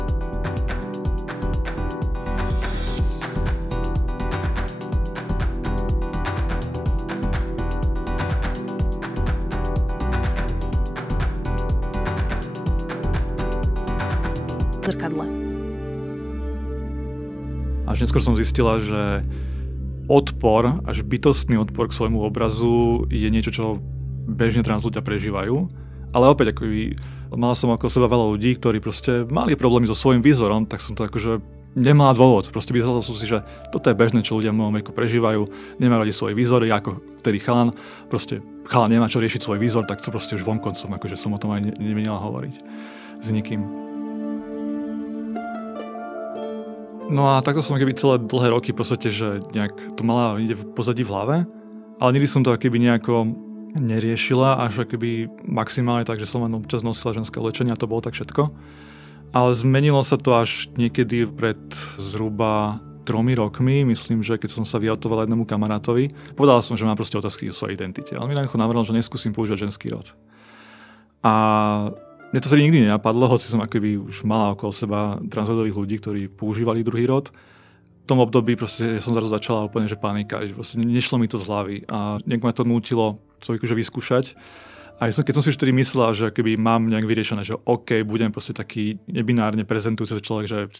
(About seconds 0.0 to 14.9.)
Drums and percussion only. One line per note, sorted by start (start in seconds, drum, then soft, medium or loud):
0.08 kick loud
0.08 closed hi-hat medium
0.08 cabasa soft
0.22 cabasa medium
0.33 high conga medium
0.33 cabasa soft
0.45 clap medium
0.45 closed hi-hat soft
0.45 mid tom medium
0.45 high conga medium
0.45 cabasa soft
0.56 kick loud
0.56 closed hi-hat medium
0.56 low conga medium
0.56 cabasa medium
0.70 clap medium
0.70 cabasa medium
0.81 cabasa medium
0.94 closed hi-hat soft
0.94 cabasa medium
1.04 kick loud
1.04 closed hi-hat medium
1.04 high conga medium
1.04 cabasa medium
1.18 closed hi-hat soft
1.18 cabasa soft
1.29 clap medium
1.29 cabasa medium
1.42 closed hi-hat soft
1.42 mid tom medium
1.42 high conga medium
1.42 cabasa medium
1.53 kick loud
1.53 closed hi-hat medium
1.53 cabasa soft
1.66 clap medium
1.66 cabasa medium
1.77 high conga medium
1.77 low conga medium
1.77 cabasa medium
1.91 closed hi-hat soft
1.91 cabasa soft
2.02 kick loud
2.02 closed hi-hat medium
2.02 cabasa soft
2.15 cabasa medium
2.26 high conga medium
2.26 cabasa soft
2.39 clap medium
2.39 closed hi-hat soft
2.39 mid tom medium
2.39 cabasa soft
2.50 kick loud
2.50 closed hi-hat medium
2.50 cabasa medium
2.63 clap medium
2.63 cabasa soft
2.73 low conga medium
2.73 cabasa medium
2.87 closed hi-hat soft
2.87 low conga medium
2.87 cabasa medium
2.99 kick loud
2.99 closed hi-hat medium
2.99 crash loud
2.99 high conga medium
2.99 cabasa medium
3.11 closed hi-hat soft
3.11 cabasa medium
3.23 clap loud
3.23 open hi-hat loud
3.23 cabasa medium
3.36 closed hi-hat soft
3.36 mid tom medium
3.36 high conga loud
3.36 cabasa medium
3.47 kick loud
3.47 clap loud
3.47 closed hi-hat medium
3.47 cabasa medium
3.60 cabasa medium
3.71 open hi-hat medium
3.71 high conga medium
3.71 low conga medium
3.71 cabasa medium
3.84 closed hi-hat soft
3.84 cabasa medium
3.95 kick loud
3.95 closed hi-hat medium
3.95 cabasa medium
4.09 cabasa loud
4.19 open hi-hat medium
4.19 high conga medium
4.19 cabasa medium
4.32 clap loud
4.32 closed hi-hat soft
4.32 mid tom medium
4.32 high conga medium
4.32 cabasa medium
4.43 kick loud
4.43 clap medium
4.43 closed hi-hat medium
4.43 low conga loud
4.43 cabasa medium
4.57 clap loud
4.57 cabasa medium
4.68 open hi-hat medium
4.68 cabasa medium
4.81 closed hi-hat soft
4.81 cabasa medium
4.92 kick loud
4.92 closed hi-hat medium
4.92 high conga medium
4.92 cabasa medium
5.05 closed hi-hat soft
5.05 cabasa medium
5.17 clap loud
5.17 open hi-hat medium
5.17 cabasa medium
5.29 closed hi-hat soft
5.29 mid tom medium
5.29 high conga loud
5.29 cabasa medium
5.41 kick loud
5.41 clap loud
5.41 closed hi-hat medium
5.41 cabasa medium
5.54 cabasa medium
5.65 clap medium
5.65 open hi-hat medium
5.65 high conga medium
5.65 low conga medium
5.65 cabasa medium
5.78 closed hi-hat soft
5.78 cabasa medium
5.89 kick loud
5.89 closed hi-hat medium
5.89 cabasa medium
6.03 cabasa loud
6.13 open hi-hat medium
6.13 high conga medium
6.13 cabasa medium
6.26 clap loud
6.26 closed hi-hat soft
6.26 mid tom medium
6.26 cabasa medium
6.37 kick loud
6.37 clap loud
6.37 closed hi-hat medium
6.37 cabasa medium
6.50 clap loud
6.50 cabasa medium
6.62 open hi-hat medium
6.62 low conga loud
6.62 cabasa medium
6.74 closed hi-hat soft
6.74 low conga medium
6.74 cabasa medium
6.86 kick loud
6.86 closed hi-hat medium
6.86 high conga medium
6.86 cabasa loud
6.99 closed hi-hat soft
6.99 cabasa medium
7.10 clap loud
7.10 open hi-hat medium
7.10 cabasa loud
7.22 closed hi-hat soft
7.22 mid tom medium
7.22 high conga loud
7.22 cabasa loud
7.34 kick loud
7.34 clap loud
7.34 closed hi-hat medium
7.34 cabasa medium
7.48 cabasa medium
7.58 open hi-hat medium
7.58 high conga medium
7.58 low conga medium
7.58 cabasa medium
7.71 closed hi-hat soft
7.71 cabasa medium
7.83 kick loud
7.83 closed hi-hat medium
7.83 cabasa medium
7.96 cabasa medium
8.07 open hi-hat medium
8.07 high conga medium
8.07 cabasa medium
8.20 clap loud
8.20 closed hi-hat soft
8.20 mid tom loud
8.20 high conga loud
8.20 cabasa medium
8.31 kick loud
8.31 clap loud
8.31 closed hi-hat medium
8.31 low conga medium
8.31 cabasa loud
8.44 clap loud
8.44 cabasa medium
8.55 open hi-hat medium
8.55 cabasa loud
8.68 closed hi-hat soft
8.68 cabasa medium
8.79 kick loud
8.79 closed hi-hat medium
8.79 high conga medium
8.79 cabasa loud
8.92 closed hi-hat soft
8.92 cabasa medium
9.03 clap medium
9.03 open hi-hat medium
9.03 cabasa loud
9.16 closed hi-hat soft
9.16 mid tom medium
9.16 high conga medium
9.16 cabasa medium
9.28 kick loud
9.28 clap loud
9.28 closed hi-hat medium
9.28 cabasa medium
9.41 cabasa medium
9.52 clap medium
9.52 open hi-hat medium
9.52 high conga medium
9.52 low conga medium
9.52 cabasa medium
9.65 closed hi-hat soft
9.65 cabasa medium
9.76 kick loud
9.76 closed hi-hat medium
9.76 cabasa medium
9.89 cabasa medium
10.00 open hi-hat medium
10.00 high conga medium
10.00 cabasa medium
10.13 clap medium
10.13 closed hi-hat soft
10.13 mid tom loud
10.13 cabasa medium
10.24 kick loud
10.24 clap loud
10.24 closed hi-hat medium
10.24 cabasa loud
10.37 clap medium
10.37 cabasa medium
10.48 open hi-hat medium
10.48 low conga medium
10.48 cabasa medium
10.61 closed hi-hat soft
10.61 low conga medium
10.61 cabasa medium
10.73 kick loud
10.73 closed hi-hat medium
10.73 high conga medium
10.73 cabasa medium
10.86 closed hi-hat soft
10.86 cabasa medium
10.97 clap medium
10.97 open hi-hat medium
10.97 cabasa medium
11.10 closed hi-hat soft
11.10 mid tom medium
11.10 high conga loud
11.10 cabasa medium
11.21 kick loud
11.21 clap loud
11.21 closed hi-hat medium
11.21 cabasa medium
11.35 cabasa medium
11.45 open hi-hat medium
11.45 high conga medium
11.45 low conga medium
11.45 cabasa medium
11.58 closed hi-hat soft
11.58 cabasa medium
11.69 kick loud
11.69 closed hi-hat medium
11.69 cabasa medium
11.83 cabasa medium
11.94 open hi-hat medium
11.94 high conga medium
11.94 cabasa medium
12.07 clap medium
12.07 closed hi-hat soft
12.07 mid tom loud
12.07 high conga medium
12.07 cabasa medium
12.18 kick loud
12.18 clap loud
12.18 closed hi-hat medium
12.18 low conga medium
12.18 cabasa medium
12.31 clap medium
12.31 cabasa medium
12.42 open hi-hat medium
12.42 cabasa loud
12.55 closed hi-hat soft
12.55 cabasa medium
12.66 kick loud
12.66 closed hi-hat medium
12.66 high conga medium
12.66 cabasa medium
12.79 closed hi-hat soft
12.79 cabasa medium
12.90 clap medium
12.90 open hi-hat medium
12.90 cabasa medium
13.03 closed hi-hat soft
13.03 mid tom medium
13.03 high conga medium
13.03 cabasa medium
13.15 kick loud
13.15 clap loud
13.15 closed hi-hat medium
13.15 cabasa medium
13.28 cabasa soft
13.38 clap medium
13.38 open hi-hat loud
13.38 high conga medium
13.38 low conga medium
13.38 cabasa medium
13.52 closed hi-hat soft
13.52 cabasa medium
13.63 kick loud
13.63 closed hi-hat medium
13.63 cabasa medium
13.77 cabasa medium
13.87 open hi-hat medium
13.87 high conga medium
13.87 cabasa medium
14.00 clap medium
14.00 closed hi-hat soft
14.00 mid tom medium
14.00 cabasa soft
14.11 kick loud
14.11 clap loud
14.11 closed hi-hat medium
14.11 cabasa medium
14.24 clap medium
14.24 cabasa medium
14.36 open hi-hat medium
14.36 low conga medium
14.36 cabasa medium
14.49 closed hi-hat medium
14.49 low conga medium
14.49 cabasa medium
14.60 kick loud
14.60 closed hi-hat medium
14.60 high conga medium
14.60 cabasa medium
14.73 closed hi-hat soft
14.73 cabasa soft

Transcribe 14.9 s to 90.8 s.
zrkadle. Neskôr som zistila, že odpor, až bytostný odpor k svojmu obrazu je niečo, čo bežne trans ľudia prežívajú. Ale opäť, ako mala som ako seba veľa ľudí, ktorí proste mali problémy so svojím výzorom, tak som to akože nemá dôvod. Proste myslel som si, že toto je bežné, čo ľudia v mojom veku prežívajú, nemajú radi svoje výzory, ako ktorý chalan, proste chalan nemá čo riešiť svoj výzor, tak to proste už vonkoncom, akože som o tom aj nemenila hovoriť s nikým. No a takto som keby celé dlhé roky v podstate, že nejak to mala ide v pozadí v hlave, ale nikdy som to keby nejako neriešila až keby maximálne tak, že som len občas nosila ženské lečenie a to bolo tak všetko. Ale zmenilo sa to až niekedy pred zhruba tromi rokmi, myslím, že keď som sa vyautoval jednému kamarátovi, povedal som, že mám proste otázky o svojej identite. Ale mi jednoducho navrhol, že neskúsim používať ženský rod. A mne to tedy nikdy nenapadlo, hoci som akoby už mala okolo seba transrodových ľudí, ktorí používali druhý rod. V tom období proste som zrazu začala úplne, že panika, že proste nešlo mi to z hlavy a nejak ma to nútilo to akože vyskúšať. A som, keď som si už tedy myslel, že keby mám nejak vyriešené, že OK, budem proste taký nebinárne prezentujúci sa človek, že